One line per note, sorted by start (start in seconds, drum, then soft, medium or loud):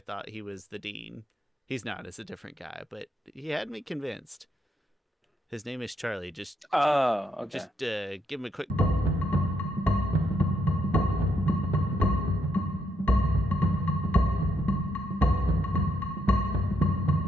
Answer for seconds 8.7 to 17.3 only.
8.79 taiko loud
8.79 taiko low-mid loud
8.79 taiko mid medium
8.79 taiko high medium
8.79 high woodblock soft
9.06 taiko low-mid medium
9.06 taiko mid loud
9.21 taiko high soft
9.21 high woodblock soft
9.32 taiko low-mid medium
9.32 taiko mid medium
9.32 taiko high medium
9.32 high woodblock soft
9.60 high woodblock soft
9.77 taiko high medium
9.86 taiko medium
9.86 taiko high medium
9.86 high woodblock medium
10.13 taiko low-mid medium
10.13 taiko mid loud
10.30 taiko high medium
10.40 taiko low-mid loud
10.40 taiko mid medium
10.40 taiko high medium
10.40 high woodblock soft
10.67 taiko low-mid loud
10.67 taiko mid medium
10.67 high woodblock soft
10.84 taiko high medium
10.94 taiko loud
10.94 taiko low-mid loud
10.94 taiko mid medium
10.94 taiko high medium
10.94 high woodblock medium
11.20 taiko low-mid medium
11.20 taiko mid loud
11.38 taiko high medium
11.47 taiko low-mid medium
11.47 taiko mid medium
11.47 taiko high medium
11.47 high woodblock soft
11.63 taiko low-mid medium
11.63 taiko mid medium
11.73 taiko low-mid loud
11.73 taiko mid loud
11.73 high woodblock soft
11.93 taiko high medium
12.00 taiko medium
12.00 taiko low-mid medium
12.00 taiko mid medium
12.00 taiko high medium
12.00 high woodblock medium
12.27 taiko low-mid medium
12.27 taiko mid medium
12.43 taiko low-mid medium
12.43 taiko mid medium
12.55 taiko high medium
12.55 high woodblock soft
12.99 taiko high soft
13.08 taiko medium
13.08 taiko low-mid medium
13.08 taiko mid medium
13.08 taiko high medium
13.08 high woodblock medium
13.24 taiko low-mid medium
13.24 taiko mid medium
13.35 taiko low-mid medium
13.35 taiko mid medium
13.51 taiko low-mid medium
13.51 taiko mid medium
13.51 taiko high soft
13.51 high woodblock soft
13.62 taiko low-mid medium
13.62 taiko mid medium
13.62 taiko high medium
13.62 high woodblock soft
13.88 taiko low-mid medium
13.88 taiko mid medium
13.88 taiko high soft
13.88 high woodblock soft
14.04 taiko low-mid medium
14.04 taiko mid medium
14.04 taiko high medium
14.14 taiko medium
14.14 taiko low-mid medium
14.14 taiko mid medium
14.14 taiko high medium
14.14 high woodblock medium
14.41 taiko low-mid medium
14.41 taiko mid medium
14.58 taiko low-mid medium
14.58 taiko mid medium
14.58 taiko high soft
14.68 taiko high medium
14.68 high woodblock soft
14.95 high woodblock soft
15.10 taiko high medium
15.21 taiko loud
15.21 taiko low-mid medium
15.21 taiko mid loud
15.21 taiko high medium
15.21 high woodblock medium
15.48 taiko low-mid medium
15.48 taiko mid medium
15.64 high woodblock soft
15.75 taiko low-mid medium
15.75 taiko mid medium
15.75 taiko high medium
15.75 high woodblock soft
16.02 high woodblock soft
16.17 taiko high medium
16.28 taiko medium
16.28 taiko high medium
16.28 high woodblock medium
16.55 taiko low-mid medium
16.55 taiko mid loud
16.71 taiko high medium
16.81 taiko low-mid loud
16.81 taiko mid medium
16.81 taiko high medium
16.81 high woodblock soft
17.08 taiko low-mid medium
17.08 taiko mid medium
17.08 high woodblock soft
17.25 taiko high medium